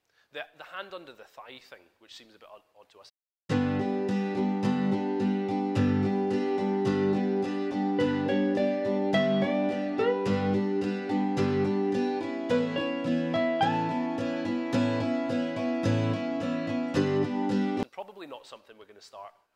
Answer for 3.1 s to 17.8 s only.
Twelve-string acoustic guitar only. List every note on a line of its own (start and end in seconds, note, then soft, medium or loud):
3.49 3.78 G2 medium
3.49 3.79 D3 medium
3.49 3.79 G3 medium
3.49 3.79 B3 medium
3.49 3.79 D4 medium
3.49 3.78 G4 medium
3.79 4.07 G3 soft
3.79 4.07 B3 soft
3.79 4.07 D4 soft
3.79 4.07 G4 soft
4.08 4.36 G3 medium
4.08 4.36 B3 medium
4.08 4.36 D4 medium
4.08 4.34 G4 medium
4.35 4.63 G3 soft
4.35 4.63 B3 soft
4.35 4.64 D4 soft
4.35 4.63 G4 soft
4.63 4.91 G2 medium
4.63 4.92 D3 medium
4.63 4.92 G3 medium
4.63 4.92 B3 medium
4.63 4.91 D4 medium
4.63 4.90 G4 medium
4.91 5.19 G3 soft
4.91 5.18 B3 soft
4.91 5.19 D4 medium
4.91 5.20 G4 soft
5.20 5.48 G3 medium
5.20 5.48 B3 soft
5.20 5.48 D4 medium
5.20 5.47 G4 medium
5.48 5.75 G3 soft
5.48 5.76 B3 soft
5.48 5.75 D4 soft
5.48 5.76 G4 soft
5.75 6.04 G2 medium
5.75 6.04 D3 medium
5.75 6.04 G3 medium
5.75 6.04 B3 medium
5.75 6.03 D4 medium
5.75 6.02 G4 medium
6.03 6.29 G3 soft
6.03 6.29 B3 soft
6.03 6.30 D4 soft
6.03 6.32 G4 soft
6.30 6.59 G3 medium
6.30 6.58 B3 medium
6.30 6.57 D4 medium
6.30 6.57 G4 medium
6.58 6.84 G3 soft
6.58 6.85 B3 soft
6.58 6.86 D4 soft
6.58 6.86 G4 medium
6.85 7.15 G2 medium
6.85 7.15 D3 medium
6.85 7.15 G3 medium
6.85 7.13 B3 medium
6.85 7.13 D4 medium
6.85 7.12 G4 medium
7.13 7.41 G3 soft
7.13 7.43 B3 soft
7.13 7.43 D4 medium
7.13 7.43 G4 medium
7.42 7.72 G3 medium
7.42 7.71 B3 medium
7.42 7.70 D4 medium
7.42 7.70 G4 medium
7.71 8.00 G3 soft
7.71 7.99 B3 soft
7.71 8.00 D4 soft
7.71 8.00 G4 soft
8.00 8.28 G2 medium
8.00 8.28 D3 medium
8.00 8.29 G3 medium
8.00 8.29 B3 medium
8.00 8.28 D4 medium
8.00 8.27 G4 medium
8.28 8.54 G3 soft
8.28 8.55 B3 soft
8.28 8.56 D4 soft
8.28 8.57 G4 soft
8.55 8.84 G3 medium
8.55 8.85 B3 medium
8.55 8.84 D4 medium
8.55 8.83 G4 medium
8.85 9.12 G3 soft
8.85 9.13 B3 soft
8.85 9.13 D4 soft
8.85 9.13 G4 soft
9.13 9.41 G2 medium
9.13 9.41 D3 medium
9.13 9.41 G3 medium
9.13 9.41 B3 medium
9.13 9.41 D4 medium
9.13 9.40 G4 medium
9.42 9.68 G3 soft
9.42 9.69 B3 soft
9.42 9.69 D4 soft
9.42 9.69 G4 soft
9.69 9.97 G3 soft
9.69 9.98 B3 medium
9.69 9.98 D4 soft
9.69 9.97 G4 medium
9.98 10.24 G3 soft
9.98 10.25 B3 soft
9.98 10.25 D4 soft
9.98 10.25 G4 soft
10.25 10.53 G2 medium
10.25 10.53 D3 medium
10.25 10.53 G3 medium
10.25 10.53 B3 medium
10.25 10.53 D4 medium
10.25 10.52 G4 medium
10.54 10.80 G3 soft
10.54 10.80 B3 soft
10.54 10.82 D4 soft
10.54 10.81 G4 soft
10.81 11.09 G3 medium
10.81 11.09 B3 medium
10.81 11.08 D4 medium
10.81 11.08 G4 medium
11.09 11.36 G3 soft
11.09 11.37 B3 soft
11.09 11.37 D4 medium
11.09 11.37 G4 soft
11.37 11.65 G2 medium
11.37 11.65 D3 medium
11.37 11.65 G3 medium
11.37 11.64 B3 medium
11.37 11.64 D4 medium
11.37 11.63 G4 medium
11.64 11.91 G3 soft
11.64 11.93 B3 soft
11.64 11.93 D4 medium
11.64 11.93 G4 medium
11.92 12.20 G3 medium
11.92 12.21 B3 medium
11.92 12.22 D4 medium
11.92 12.20 G4 medium
12.21 12.49 B3 soft
12.21 12.49 C#4 soft
12.21 12.49 E4 soft
12.49 12.77 A2 medium
12.49 12.77 E3 medium
12.49 12.77 B3 medium
12.49 12.77 C#4 medium
12.49 12.76 E4 medium
12.78 13.04 B3 soft
12.78 13.05 C#4 soft
12.78 13.05 E4 soft
13.04 13.32 E3 medium
13.04 13.33 B3 medium
13.04 13.34 C#4 medium
13.04 13.32 E4 medium
13.34 13.61 B3 soft
13.34 13.62 C#4 soft
13.34 13.61 E4 soft
13.62 13.89 A2 medium
13.62 13.89 E3 medium
13.62 13.89 B3 medium
13.62 13.89 C#4 medium
13.62 13.88 E4 medium
13.89 14.17 B3 soft
13.89 14.17 C#4 soft
13.89 14.17 E4 soft
14.18 14.45 E3 medium
14.18 14.45 B3 medium
14.18 14.45 C#4 medium
14.18 14.44 E4 medium
14.45 14.72 B3 soft
14.45 14.73 C#4 soft
14.45 14.73 E4 soft
14.73 15.00 A2 medium
14.73 15.00 E3 medium
14.73 15.00 B3 medium
14.73 15.00 C#4 medium
14.73 14.99 E4 loud
15.00 15.29 B3 soft
15.00 15.29 C#4 soft
15.00 15.28 E4 medium
15.29 15.57 E3 medium
15.29 15.57 B3 medium
15.29 15.56 C#4 medium
15.29 15.55 E4 medium
15.56 15.84 B3 soft
15.56 15.84 C#4 soft
15.56 15.84 E4 medium
15.83 16.12 A2 medium
15.83 16.12 E3 medium
15.83 16.12 B3 medium
15.83 16.13 C#4 medium
15.83 16.12 E4 medium
16.13 16.40 B3 soft
16.13 16.40 C#4 medium
16.13 16.41 E4 soft
16.40 16.68 E3 medium
16.40 16.68 B3 medium
16.40 16.68 C#4 medium
16.40 16.66 E4 medium
16.67 16.94 B3 soft
16.67 16.96 C#4 soft
16.67 16.95 E4 soft
16.94 17.23 G2 medium
16.94 17.23 D3 medium
16.94 17.24 G3 medium
16.94 17.23 B3 medium
16.94 17.23 D4 loud
16.94 17.22 G4 medium
17.23 17.48 G3 soft
17.23 17.49 B3 medium
17.23 17.50 D4 soft
17.23 17.50 G4 medium
17.49 17.78 G3 medium
17.49 17.79 B3 medium
17.49 17.78 D4 medium
17.49 17.76 G4 medium
17.77 17.83 B3 soft
17.77 17.83 D4 medium
17.77 17.83 G4 medium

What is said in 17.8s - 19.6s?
and probably not something we're going to start